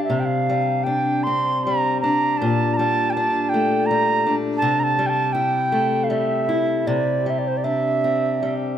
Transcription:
0.00 0.49 G3 medium
0.00 0.86 D4 soft
0.00 0.86 G4 soft
0.04 0.21 E5 medium
0.10 2.41 C3 medium
0.20 0.27 G5 medium
0.25 0.85 F5 medium
0.49 1.66 G3 soft
0.84 2.03 D4 medium
0.84 1.25 G5 medium
1.23 2.49 C4 medium
1.23 1.65 C6 medium
1.64 2.79 G3 medium
1.64 2.00 A#5 medium
2.01 3.16 D4 medium
2.01 2.39 A#5 medium
2.37 2.75 A5 medium
2.42 4.62 A#2 medium
2.74 3.12 A5 medium
2.74 2.78 A#5 medium
2.79 3.90 G3 medium
3.10 3.13 G5 medium
3.10 3.51 A5 loud
3.17 4.25 D4 medium
3.49 3.87 G5 medium
3.54 5.02 A3 medium
3.86 4.35 A#5 loud
3.91 4.98 G3 medium
4.26 4.70 D4 medium
4.57 4.81 A5 loud
4.62 6.86 C3 medium
4.80 5.08 A5 loud
4.80 4.85 A#5 medium
4.99 6.10 G3 medium
5.06 5.11 G5 medium
5.06 5.34 A5 loud
5.33 6.48 E4 medium
5.33 6.05 G5 medium
5.72 6.95 A3 medium
6.04 6.11 F5 medium
6.09 7.26 G3 medium
6.09 6.89 E5 medium
6.49 7.64 E4 medium
6.87 8.78 C3 medium
6.87 7.31 D5 medium
7.26 8.41 G3 medium
7.26 7.40 E5 medium
7.39 7.49 D5 medium
7.48 7.59 C5 medium
7.57 7.66 D5 medium
7.64 8.78 D4 medium
7.64 8.55 E5 medium
8.04 8.78 C4 soft
8.42 8.78 G3 soft

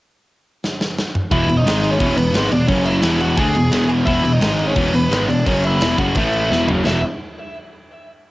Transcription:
0.64 snare medium
0.81 snare medium
0.98 snare medium
1.15 mid tom medium
1.31 1.47 E1 medium
1.31 1.46 E2 medium
1.31 1.47 B2 loud
1.31 1.48 E3 loud
1.31 1.56 E4 medium
1.31 1.57 E5 medium
1.31 kick loud
1.31 crash medium
1.47 1.64 E1 medium
1.47 1.62 E2 medium
1.47 1.62 B2 medium
1.47 crash medium
1.57 1.90 D#4 medium
1.57 1.92 D#5 loud
1.66 1.98 G#1 medium
1.66 1.99 G#2 medium
1.66 1.99 D#3 loud
1.66 2.00 G#3 loud
1.66 snare loud
1.66 crash medium
1.84 crash medium
1.91 2.16 C#4 medium
1.91 2.17 C#5 loud
1.99 2.16 E1 loud
1.99 2.15 E2 loud
1.99 2.15 B2 loud
1.99 2.17 E3 loud
1.99 kick loud
1.99 crash medium
2.16 2.33 E1 medium
2.16 2.30 E2 medium
2.16 2.30 B2 medium
2.16 2.50 B3 medium
2.16 2.52 B4 medium
2.16 crash medium
2.34 2.50 G#1 loud
2.34 2.51 G#2 medium
2.34 2.51 D#3 loud
2.34 2.51 G#3 loud
2.34 snare loud
2.34 crash medium
2.51 2.68 E1 medium
2.51 2.65 E2 medium
2.51 2.66 B2 medium
2.51 2.68 D5 loud
2.51 crash medium
2.55 2.69 D4 medium
2.68 3.01 F#1 medium
2.68 3.01 F#2 loud
2.68 3.02 C#3 medium
2.68 3.03 F#3 loud
2.68 2.86 C#4 medium
2.68 2.85 C#5 medium
2.68 kick loud
2.68 crash medium
2.85 3.19 E4 medium
2.85 3.20 E5 medium
2.85 crash medium
3.02 3.35 E1 loud
3.02 3.37 E2 medium
3.02 3.37 B2 loud
3.02 3.37 E3 loud
3.02 snare loud
3.02 crash medium
3.20 3.38 F#4 medium
3.20 3.37 F#5 medium
3.20 crash medium
3.37 3.53 D2 loud
3.37 3.55 D3 loud
3.37 3.55 A3 loud
3.37 3.55 D4 loud
3.37 3.87 G#4 medium
3.37 3.89 G#5 loud
3.37 kick loud
3.37 crash medium
3.53 3.70 E1 medium
3.53 3.69 E2 medium
3.53 3.69 B2 medium
3.53 crash medium
3.71 4.04 E1 loud
3.71 4.05 E2 loud
3.71 4.05 B2 loud
3.71 4.05 E3 loud
3.71 snare loud
3.71 crash medium
3.89 crash medium
4.06 4.23 E1 loud
4.06 4.22 E2 medium
4.06 4.23 B2 loud
4.06 4.24 E3 loud
4.06 4.32 E4 medium
4.06 4.33 E5 loud
4.06 kick loud
4.06 crash medium
4.23 4.40 E1 medium
4.23 4.38 E2 medium
4.23 4.38 B2 medium
4.23 crash medium
4.33 4.67 D#4 medium
4.33 4.67 D#5 loud
4.41 4.74 G#1 loud
4.41 4.75 G#2 medium
4.41 4.76 D#3 loud
4.41 4.76 G#3 loud
4.41 snare loud
4.41 crash medium
4.59 crash medium
4.68 4.93 C#4 medium
4.68 4.95 C#5 loud
4.76 4.92 E1 loud
4.76 4.92 E2 loud
4.76 4.92 B2 loud
4.76 4.93 E3 loud
4.76 kick loud
4.76 crash medium
4.94 5.10 E1 medium
4.94 5.08 E2 medium
4.94 5.08 B2 medium
4.94 5.28 B3 medium
4.94 5.29 B4 medium
4.94 crash medium
5.11 5.28 G#1 loud
5.11 5.27 G#2 loud
5.11 5.28 D#3 loud
5.11 5.28 G#3 loud
5.11 snare loud
5.11 crash medium
5.27 5.45 E1 medium
5.27 5.42 E2 medium
5.27 5.42 B2 medium
5.27 5.46 D4 medium
5.27 5.45 D5 medium
5.27 crash medium
5.46 5.79 F#1 loud
5.46 5.80 F#2 loud
5.46 5.80 C#3 loud
5.46 5.81 F#3 loud
5.46 5.64 C#4 medium
5.46 5.65 C#5 medium
5.46 kick loud
5.46 crash medium
5.64 5.98 E4 medium
5.64 5.99 E5 loud
5.64 crash medium
5.80 5.97 E1 medium
5.80 5.98 E2 loud
5.80 5.99 B2 loud
5.80 5.99 E3 loud
5.80 snare loud
5.80 crash medium
5.98 6.15 F#1 medium
5.98 6.15 F#2 loud
5.98 6.16 C#3 loud
5.98 6.16 F#3 loud
5.98 6.16 F#4 medium
5.98 6.15 F#5 medium
5.98 kick loud
5.98 crash medium
6.15 6.49 A1 loud
6.15 6.50 A2 medium
6.15 6.49 E3 loud
6.15 6.51 A3 loud
6.15 6.66 E5 medium
6.15 kick loud
6.15 crash medium
6.19 6.67 E4 medium
6.33 crash medium
6.50 6.67 E1 medium
6.50 6.68 E2 loud
6.50 6.68 B2 loud
6.50 6.68 E3 loud
6.50 snare medium
6.68 6.86 F#1 loud
6.68 6.84 F#2 medium
6.68 6.85 C#3 loud
6.68 6.86 F#3 medium
6.68 floor tom loud
6.84 7.03 E1 medium
6.84 6.99 E2 medium
6.84 7.00 B2 medium
6.84 7.00 E3 loud
6.84 7.03 E5 medium
6.84 snare loud

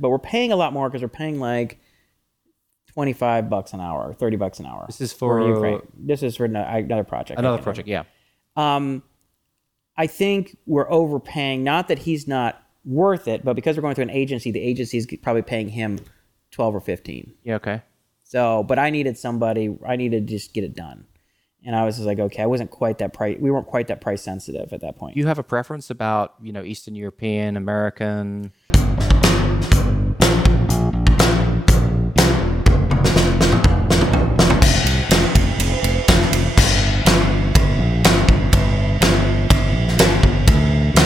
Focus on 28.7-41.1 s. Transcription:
28.74 28.93 G1 medium
28.74 kick loud
28.74 closed hi-hat medium
28.97 29.17 G1 medium
28.97 snare soft
29.10 kick medium
29.21 29.60 G1 medium
29.21 snare loud
29.21 closed hi-hat medium
29.61 snare soft
29.72 30.10 G1 medium
29.72 kick loud
29.72 closed hi-hat medium
30.20 30.39 A#1 medium
30.20 snare loud
30.20 closed hi-hat medium
30.45 30.65 A#1 medium
30.45 kick loud
30.69 30.88 A#1 medium
30.69 closed hi-hat medium
30.93 31.13 A#1 medium
31.07 kick medium
31.18 31.57 A#1 loud
31.18 snare loud
31.18 closed hi-hat medium
31.68 32.07 A#1 medium
31.68 kick loud
31.68 closed hi-hat medium
32.16 32.35 C2 medium
32.16 snare loud
32.16 closed hi-hat medium
32.41 32.60 E1 medium
32.66 32.85 F1 medium
32.66 kick loud
32.66 high tom medium
32.90 33.09 F1 medium
32.90 high tom medium
33.04 snare medium
33.14 33.53 F1 loud
33.14 snare medium
33.41 snare medium
33.52 mid tom medium
33.64 34.02 F1 medium
33.64 kick loud
33.64 mid tom medium
33.90 snare medium
34.01 mid tom medium
34.12 34.31 A1 loud
34.12 floor tom loud
34.36 34.56 F1 medium
34.36 snare loud
34.50 floor tom medium
34.62 34.77 F1 medium
34.62 kick loud
34.62 crash loud
34.84 35.00 C2 medium
34.84 ride medium
35.09 35.24 F1 medium
35.09 snare loud
35.09 ride loud
35.35 35.50 F1 medium
35.35 kick loud
35.35 ride medium
35.59 35.73 F1 medium
35.59 ride loud
35.83 35.98 F1 medium
35.83 ride medium
36.08 36.23 F1 medium
36.08 kick medium
36.08 snare loud
36.08 ride loud
36.22 snare soft
36.32 36.47 F1 medium
36.32 ride medium
36.57 37.03 G1 medium
36.57 kick loud
36.57 crash loud
37.05 37.52 G1 medium
37.05 snare loud
37.05 ride bell medium
37.55 37.78 G1 medium
37.55 kick loud
37.55 ride bell medium
37.79 38.02 A#1 medium
38.04 38.27 G1 medium
38.04 snare loud
38.04 ride bell medium
38.28 38.51 G1 medium
38.28 kick medium
38.53 38.99 G1 medium
38.53 kick loud
38.53 ride bell medium
39.01 39.47 G1 medium
39.01 snare loud
39.01 ride bell medium
39.50 39.72 G1 medium
39.50 kick loud
39.50 ride bell medium
39.73 39.97 A#1 loud
39.88 snare soft
39.98 40.21 G1 loud
39.98 snare loud
39.98 ride bell medium
40.23 40.46 G1 medium
40.23 kick medium
40.48 40.93 D2 medium
40.48 kick loud
40.48 ride bell medium
40.94 41.06 D2 loud
40.94 snare loud
40.94 ride bell medium

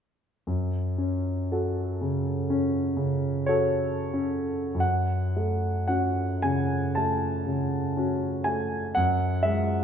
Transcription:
0.47 2.47 F#2 soft
0.98 1.82 C#4 soft
1.52 1.99 F#4 soft
1.52 1.99 A4 soft
2.01 2.78 C#3 soft
2.50 3.28 C#4 soft
2.97 3.85 C#3 soft
3.46 4.09 F#4 soft
3.46 4.09 A4 soft
3.46 4.79 C#5 medium
4.14 4.80 C#4 soft
4.75 6.88 F#2 soft
4.80 5.86 F#5 medium
5.36 6.21 A3 soft
5.87 6.38 C#4 soft
5.87 6.38 F#4 soft
5.87 6.42 F#5 medium
6.42 7.26 C#3 soft
6.42 6.95 G#5 medium
6.95 7.77 A3 soft
6.95 8.45 A5 medium
7.45 8.24 C#3 soft
7.97 8.42 C#4 soft
7.97 8.42 F#4 soft
8.44 8.95 A3 soft
8.44 8.95 G#5 medium
8.95 9.84 F#2 soft
8.95 9.44 F#5 medium
9.43 9.84 G#3 soft
9.43 9.84 E5 medium

